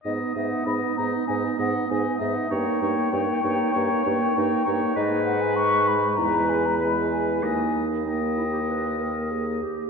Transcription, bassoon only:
\new Staff \with { instrumentName = "Bassoon" } { \clef bass \time 4/4 \key gis \minor \tempo 4 = 97 gis,8 gis,8 gis,8 gis,8 gis,8 gis,8 gis,8 gis,8 | g,8 g,8 g,8 g,8 g,8 g,8 g,8 g,8 | gis,2 e,2 | dis,2.~ dis,8 r8 | }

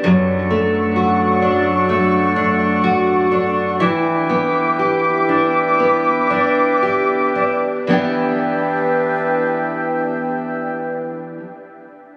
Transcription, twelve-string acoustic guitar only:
\new Staff \with { instrumentName = "Twelve-string acoustic guitar" } { \time 4/4 \key e \dorian \tempo 4 = 59 fis,8 a8 fis'8 d'8 a8 d'8 fis'8 d'8 | e8 b8 g'8 d'8 b8 d'8 g'8 d'8 | <e b d' g'>1 | }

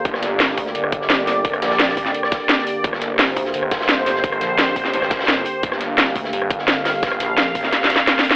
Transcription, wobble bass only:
\new Staff \with { instrumentName = "Wobble bass" } { \clef bass \time 4/4 \key g \minor \tempo 4 = 172 r4. d,8 g,,2~ | g,,8 bes,,4. r2 | r4. d,8 g,,2~ | g,,8 bes,,4. r2 |
r4. d,8 g,,2~ | g,,8 bes,,4. r2 | }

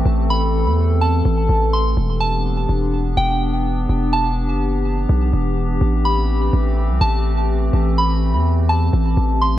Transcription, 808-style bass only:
\new Staff \with { instrumentName = "808-style bass" } { \clef bass \time 4/4 \key a \minor \tempo 4 = 125 a,,4~ a,,16 e,4~ e,16 a,,8 a,,4 | e,,4. e,,4 e,,4. | e,,4~ e,,16 fis,,4~ fis,,16 b,,8 e,,4 | a,,4. a,,8. c,16 a,,4. |
a,,4~ a,,16 e,4~ e,16 a,,8 a,,4 | }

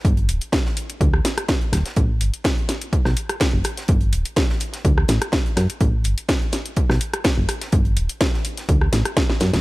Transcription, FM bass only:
\new Staff \with { instrumentName = "FM bass" } { \clef bass \time 4/4 \key g \lydian \tempo 4 = 125 g,,8 d,,16 r4 r16 d,8 r4 d,,16 r16 | a,,8 g,,16 r4. b,,16 r8. fis,,16 r8 | g,,8 d,,16 r4 r16 d,8 a,,16 r8. fis,16 r16 | a,,8 g,,16 r4. b,,16 r8. fis,,16 r8 |
g,,8 d,,16 r4 r16 d,8 a,,16 r8. fis,16 d,,16 | }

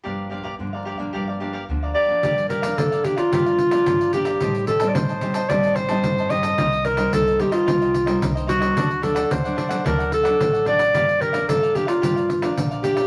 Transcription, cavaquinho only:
\new Staff \with { instrumentName = "Cavaquinho" } { \time 4/4 \key g \minor \tempo 4 = 110 <g' bes' d'' f''>8 <g' bes' d'' f''>16 <g' bes' d'' f''>16 r16 <bes' d'' f''>16 <g' bes' d'' f''>16 <bes' d'' f''>16 <g' bes' d'' f''>16 <bes' d'' f''>16 <g' bes' d'' f''>16 <g' bes' d'' f''>16 r16 <bes' d'' f''>16 <g' bes' d'' f''>8 | <g' bes' d'' f''>16 r16 <g' bes' d'' f''>16 <bes' d'' f''>8 <bes' d'' f''>16 <g' bes' d'' f''>16 <bes' d'' f''>16 <g' bes' d'' f''>16 <bes' d'' f''>16 r16 <bes' d'' f''>8 <bes' d'' f''>16 <g' bes' d'' f''>16 <bes' d'' f''>16 | <g' c'' ees'' a''>16 r16 <g' c'' ees'' a''>16 <c'' ees'' a''>8 <c'' ees'' a''>16 <g' c'' ees'' a''>16 <c'' ees'' a''>16 <g' c'' ees'' a''>16 <c'' ees'' a''>16 r16 <c'' ees'' a''>8 <c'' ees'' a''>16 <g' c'' ees'' a''>16 <c'' ees'' a''>16 | <ees' bes' c'' ees''>16 r16 <ees' bes' c'' ees''>16 <bes' c'' ees''>8 <bes' c'' ees''>16 <ees' bes' c'' ees''>16 <bes' c'' ees''>16 <ees' bes' c'' ees''>16 <bes' c'' ees''>16 r16 <bes' c'' ees''>8 <bes' c'' ees''>16 <ees' bes' c'' ees''>16 <bes' c'' ees''>16 |
<d' a' d'' fis''>16 r16 <d' a' d'' fis''>16 <a' d'' fis''>8 <a' d'' fis''>16 <d' a' d'' fis''>16 <a' d'' fis''>16 <d' a' d'' fis''>16 <a' d'' fis''>16 r16 <a' d'' fis''>8 <a' d'' fis''>16 <d' a' d'' fis''>16 <a' d'' fis''>16 | <g' bes' d'' f''>16 r16 <g' bes' d'' f''>16 <bes' d'' f''>8 <bes' d'' f''>16 <g' bes' d'' f''>16 <bes' d'' f''>16 <g' bes' d'' f''>16 <bes' d'' f''>16 r16 <bes' d'' f''>8 <bes' d'' f''>16 <g' bes' d'' f''>16 <bes' d'' f''>16 | }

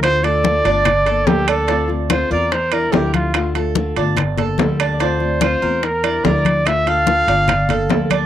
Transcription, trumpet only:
\new Staff \with { instrumentName = "Trumpet" } { \time 4/4 \key d \minor \tempo 4 = 145 c''8 d''2~ d''8 g'8 a'8~ | a'8 r8 c''8 d''8 c''8 bes'8 g'8 f'8~ | f'8 r2 r8 \tuplet 3/2 { r4 r16 d''16 } | c''4 c''4 bes'4 d''4 |
e''8 f''2. r8 | }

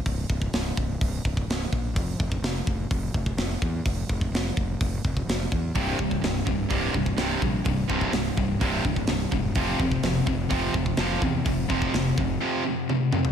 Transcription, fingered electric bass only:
\new Staff \with { instrumentName = "Fingered electric bass" } { \clef bass \time 4/4 \tempo 4 = 126 c,,8 c,,8 c,,8 c,,8 c,,8 c,,8 c,,8 bes,,8 | f,,8 f,,8 f,,8 f,,8 f,,8 f,,8 f,,8 e,8 | f,,8 f,,8 f,,8 f,,8 f,,8 f,,8 f,,8 e,8 | c,,8 c,,8 c,,8 c,,8 c,,8 c,,8 c,,8 bes,,8 |
c,,8 c,,8 c,,8 c,,8 c,,8 c,,8 c,,8 e,,8 | f,,8 f,,8 f,,8 f,,8 f,,8 f,,8 f,,8 e,8 | f,,8 f,,8 f,,8 f,,8 r2 | }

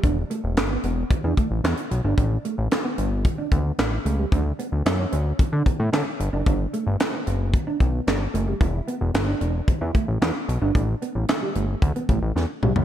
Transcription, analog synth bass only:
\new Staff \with { instrumentName = "Analog synth bass" } { \clef bass \time 4/4 \key e \dorian \tempo 4 = 112 e,,8 r16 e,,16 g,,8 e,,8 e,16 e,16 r16 a,,16 e,16 r16 b,,16 g,,16 | a,,8 r16 a,,16 r8 g,,8. r16 d,8 a,,8 cis,8 | d,8 r16 d,16 fis,8 d,8 d16 d16 r16 a,16 d16 r16 g,,16 fis,,16 | g,,8 r16 g,,16 r8 fis,,8. r16 b,,8 g,,8 fis,,8 |
e,,8 r16 e,,16 g,,8 e,,8 e,16 e,16 r16 a,,16 e,16 r16 b,,16 g,,16 | a,,8 r16 a,,16 r8 g,,8 d,16 r16 a,,16 a,,16 e,16 r16 b,,16 cis,16 | }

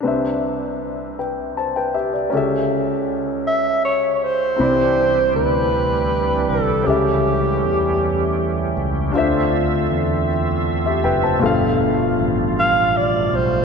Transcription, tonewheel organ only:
<<
  \new Staff \with { instrumentName = "Tonewheel organ" } { \time 6/8 \key c \major \tempo 4. = 53 r2. | r2. | g'2.~ | g'2. |
e''2. | f'2. | }
  \new Staff \with { instrumentName = "Tonewheel organ" } { \clef bass \time 6/8 \key c \major << { r2. | r2. | <e g d'>2. | <e g cis'>2. |
<d c' f'>2. | <b, f g>2. | } \\ { r2. | r2. | c'2. | a2.~ |
a2.~ | a2. | } >> }
>>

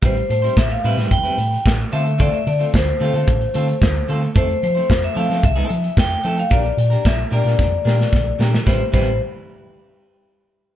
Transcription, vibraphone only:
\new Staff \with { instrumentName = "Vibraphone" } { \time 4/4 \key a \phrygian \tempo 4 = 111 c''8 c''8 e''16 f''16 e''8 g''4 r8 e''8 | d''16 e''16 d''8 c''2~ c''8 r8 | c''8 c''8. e''16 f''8 e''4 g''8. f''16 | d''4 e''8 d''2 r8 |
c''16 r16 c''8 r2. | }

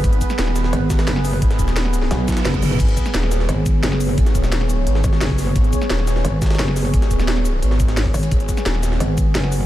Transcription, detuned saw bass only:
\new Staff \with { instrumentName = "Detuned saw bass" } { \clef bass \time 4/4 \key gis \minor \tempo 4 = 174 gis,,8 r8 dis,,4 r2 | gis,,8 dis,,4. r2 | gis,,8 r8 dis,,4 r2 | gis,,8 dis,,4. gis,,8 r4. |
gis,,8 r8 dis,,4 r2 | gis,,8 dis,,4. gis,,4. r8 | gis,,8 r8 dis,,4 r2 | }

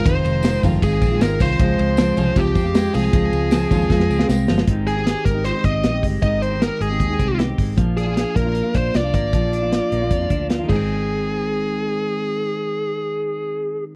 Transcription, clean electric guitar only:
\new Staff \with { instrumentName = "Clean electric guitar" } { \time 4/4 \key aes \major \tempo 4 = 155 <ees aes c' f'>8 aes8 c'8 f'8 aes8 c'8 aes8 f'8 | aes8 aes8 c'8 f'8 aes8 c'8 aes8 f'8 | aes8 aes8 c'8 f'8 aes8 c'8 aes8 f'8 | ees8 c'8 g'8 aes8 f'16 g'16 c'8 g'8 aes8 |
ees8 c'8 g'8 aes4 c'8 g'8 aes8 | f8 d'8 f'8 bes8 f'8 d'8 f'8 bes8 | f8 d'8 f'8 bes8 f'8 d'8 f'8 <ees aes c'>8~ | <ees aes c'>1~ |
<ees aes c'>1 | }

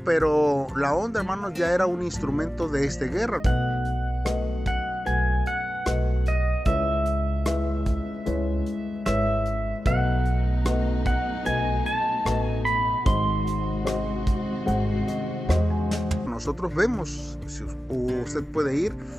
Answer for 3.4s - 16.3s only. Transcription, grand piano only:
<<
  \new Staff \with { instrumentName = "Grand piano" } { \time 4/4 \key b \mixolydian \tempo 4 = 75 << { r1 | r1 | r1 | r2 r8 dis''8 fis''16 gis''8. | } \\ { <a fis' b' dis''>4 <a fis' b' dis''>4 <a fis' b' fis''>4 <a fis' b' dis''>4 | <gis e' b' cis''>4 <gis e' b' e''>4 <gis e' b' cis''>4 <gis e' b' cis''>4 | <a fis' b' dis''>4 <a fis' b' dis''>4 <a fis' b' dis''>4 <a fis' b' dis''>4 | <gis fis' bis' dis''>4 <gis fis' bis' dis''>4 <gis fis' bis' fis''>4 <gis fis' bis' dis''>4 | } >> }
  \new Staff \with { instrumentName = "Grand piano" } { \clef bass \time 4/4 \key b \mixolydian <b,, b,>1 | <cis, cis>1 | <b,, b,>1 | <gis,, gis,>1 | }
>>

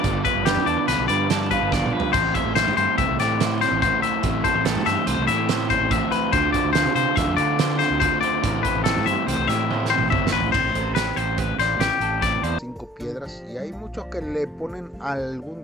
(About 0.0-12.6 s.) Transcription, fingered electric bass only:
\new Staff \with { instrumentName = "Fingered electric bass" } { \clef bass \time 5/4 \key a \minor \tempo 4 = 143 g,,8 r16 g,,8 g,16 e,16 r16 b,,16 b,,16 g,4~ g,16 g,,8 r8. | a,,8 r16 a,,8 a,16 g,16 r16 c,16 c,16 a,4~ a,16 a,,8 r8. | a,,8 r16 a,,8 a,16 g,16 r16 c,16 c,16 a,4~ a,16 a,,8 r8. | d,8 r16 d,8 d16 c16 r16 f,16 f,16 d4~ d16 d,8 r8. |
a,,8 r16 a,,8 a,16 g,16 r16 c,16 c,16 a,4~ a,16 a,,16 g,,8 a,,8 | a,,16 a,,16 a,,4 a,,4 a,,8 a,,16 r16 a,,4 e,8 | }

